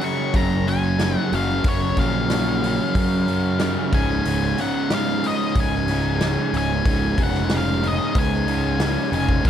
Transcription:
0.01 F#2 C#3 F#3 C#6, open hi-hat
0.34 F#1 F#2 C#3 F#3 A#5, kick, open hi-hat
0.68 F#2 C#3 F#3 G#5, open hi-hat
0.99 F#2 C#3 F#3, snare, open hi-hat
1.18 F#5
1.33 F#1 F#2 C#3 F#3 F5, open hi-hat
1.64 F#1 F#2 C#3 F#3 C#5, kick, open hi-hat
1.97 A#1 F#2 C#3 F#3 F5, kick, open hi-hat
2.30 F#2 C#3 F#3, snare, open hi-hat
2.64 F#2 C#3 F#3, open hi-hat
2.95 F#2 C#3 F#3, kick, open hi-hat
3.27 F#2 C#3 F#3, open hi-hat
3.59 F#2 C#3 F#3, snare, open hi-hat
3.93 C#1 C#2 G#2 C#3 G#5, kick, open hi-hat
4.25 C#1 C#2 G#2 C#3, open hi-hat
4.58 C#2 G#2 C#3 F#5, open hi-hat
4.90 C#2 G#2 C#3, snare, open hi-hat
4.94 F5
5.22 C#2 G#2 C#3, open hi-hat
5.27 D#5
5.55 C#1 C#2 G#2 C#3, kick, open hi-hat
5.60 G#5
5.88 C#2 G#2 C#3, snare, open hi-hat
6.21 C#2 G#2 C#3, snare, open hi-hat
6.53 C#1 C#2 G#2 C#3, open hi-hat
6.58 G#5
6.85 C#1 C#2 G#2 C#3, kick, open hi-hat
7.18 F1 C#2 G#2 C#3, kick, open hi-hat
7.23 F#5
7.34 snare
7.50 C#2 G#2 C#3, snare, open hi-hat
7.57 F5
7.82 C#2 G#2 C#3, open hi-hat
7.88 D#5
8.14 C#2 G#2 C#3, kick, open hi-hat
8.18 G#5
8.47 C#2 G#2 C#3, open hi-hat
8.78 C#2 G#2 C#3, snare, open hi-hat
9.11 F1 C#2 G#2 C#3 G#5, open hi-hat
9.29 kick
9.43 A#1 A#2 F3 A#3, kick, open hi-hat

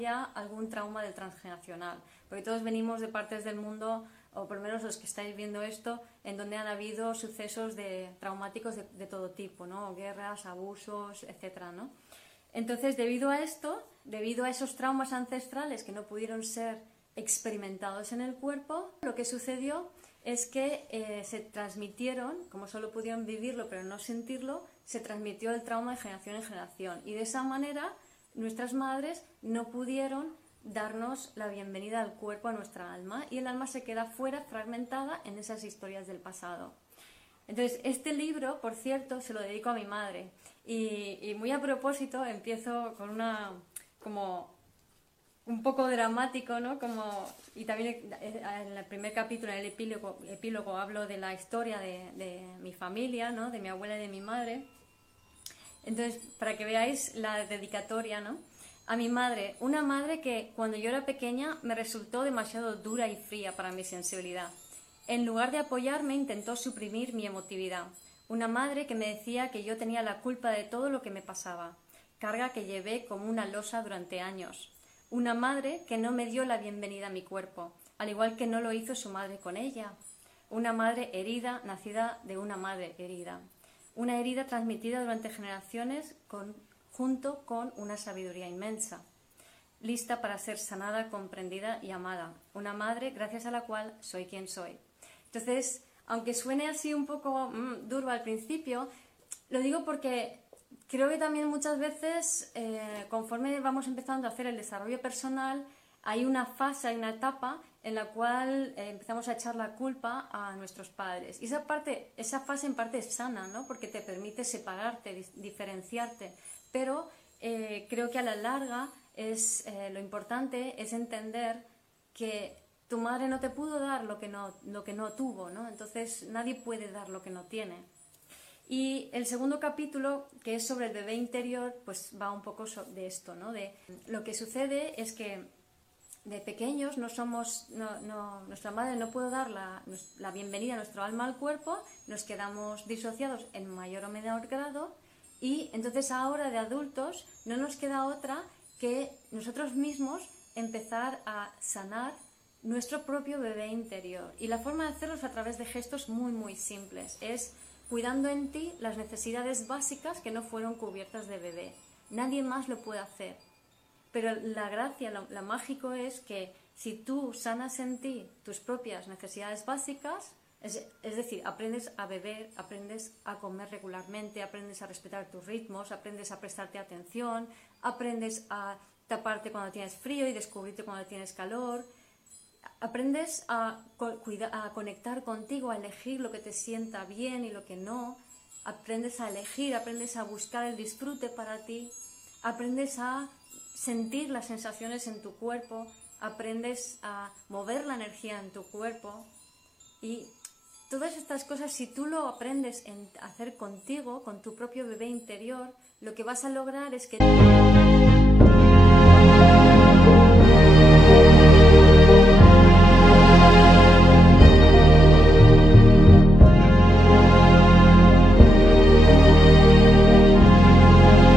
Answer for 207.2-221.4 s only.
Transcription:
Already playing: G#1 D#3 G#3 C4 D#4 G#4 C5 G5
207.40 G#1 G#2 G#3, taiko
207.73 G#1 G#2 D#4
208.07 G#1 G#2 C4, taiko low-mid
208.40 F1 F2 G#3 C4 F4 G#4 C5, taiko
208.74 taiko low
209.06 G#3 C4, taiko low
209.41 F5
209.74 taiko low
210.07 G#3 C4 A#4
210.40 D#1 D#2 G3 A#3 D#4 G4 A#4 D#5, taiko
211.07 G3 A#3
212.08 G3 A#3
212.40 F1 F2 G#3 C4 F4 G#4 C5, taiko
213.06 G#3 C4
213.41 F5
214.07 G#3 C4
214.40 D#1 D#2 G3 A#3 D#4 G4 A#4 D#5, taiko
214.74 F4 F5
215.09 G3 A#3
215.41 taiko low-mid
215.74 taiko low-mid
216.07 G3 A#3, taiko low
216.39 F1 F2 G#3 C4 F4 G#4 C5 D#5, taiko
217.07 G#3 C4
218.06 G#3 C4
218.39 D#1 D#2 G3 A#3 D#4 G4 A#4 D#5, taiko
219.07 G3 A#3 C#4 D#5
220.07 G3 A#3
220.40 F1 F2 G#3 F4 G#4 C5, taiko
221.07 G#3 C4

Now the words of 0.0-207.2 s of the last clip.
ya algún trauma del transgeneracional, porque todos venimos de partes del mundo, o por lo menos los que estáis viendo esto, en donde han habido sucesos de, traumáticos de, de todo tipo, ¿no? guerras, abusos, etcétera, ¿no? Entonces, debido a esto, debido a esos traumas ancestrales que no pudieron ser experimentados en el cuerpo, lo que sucedió es que eh, se transmitieron, como solo pudieron vivirlo pero no sentirlo, se transmitió el trauma de generación en generación. Y de esa manera nuestras madres no pudieron darnos la bienvenida al cuerpo, a nuestra alma, y el alma se queda fuera, fragmentada en esas historias del pasado. Entonces, este libro, por cierto, se lo dedico a mi madre. Y, muy a propósito, empiezo con una, como, un poco dramático, ¿no? Como, y también en el primer capítulo, en el epílogo, epílogo hablo de la historia de, de mi familia, ¿no? De mi abuela y de mi madre. Entonces, para que veáis la dedicatoria, ¿no? A mi madre, una madre que cuando yo era pequeña me resultó demasiado dura y fría para mi sensibilidad. En lugar de apoyarme, intentó suprimir mi emotividad. Una madre que me decía que yo tenía la culpa de todo lo que me pasaba, carga que llevé como una losa durante años. Una madre que no me dio la bienvenida a mi cuerpo, al igual que no lo hizo su madre con ella. Una madre herida, nacida de una madre herida. Una herida transmitida durante generaciones junto con una sabiduría inmensa lista para ser sanada, comprendida y amada. Una madre gracias a la cual soy quien soy. Entonces, aunque suene así un poco mm, duro al principio, lo digo porque creo que también muchas veces, eh, conforme vamos empezando a hacer el desarrollo personal, hay una fase, hay una etapa en la cual eh, empezamos a echar la culpa a nuestros padres. Y esa parte, esa fase en parte es sana, ¿no? Porque te permite separarte, diferenciarte. Pero eh, creo que a la larga es lo importante es entender que tu madre no te pudo dar lo que no, lo que no tuvo, ¿no? Entonces nadie puede dar lo que no tiene. Y el segundo capítulo, que es sobre el bebé interior, pues va un poco de esto, ¿no? De lo que sucede es que de pequeños no somos, no, nuestra madre no puede dar la, la, bienvenida a nuestro alma al cuerpo, nos quedamos disociados en mayor o menor grado y entonces ahora de adultos no nos queda otra que nosotros mismos empezar a sanar nuestro propio bebé interior. Y la forma de hacerlo es a través de gestos muy, muy simples. Es cuidando en ti las necesidades básicas que no fueron cubiertas de bebé. Nadie más lo puede hacer. Pero la gracia, lo, mágico es que si tú sanas en ti tus propias necesidades básicas, es, es, decir, aprendes a beber, aprendes a comer regularmente, aprendes a respetar tus ritmos, aprendes a prestarte atención, aprendes a taparte cuando tienes frío y descubrirte cuando tienes calor, aprendes a, a conectar contigo, a elegir lo que te sienta bien y lo que no, aprendes a elegir, aprendes a buscar el disfrute para ti, aprendes a sentir las sensaciones en tu cuerpo, aprendes a mover la energía en tu cuerpo. Y todas estas cosas, si tú lo aprendes a hacer contigo, con tu propio bebé interior, lo que vas a lograr es que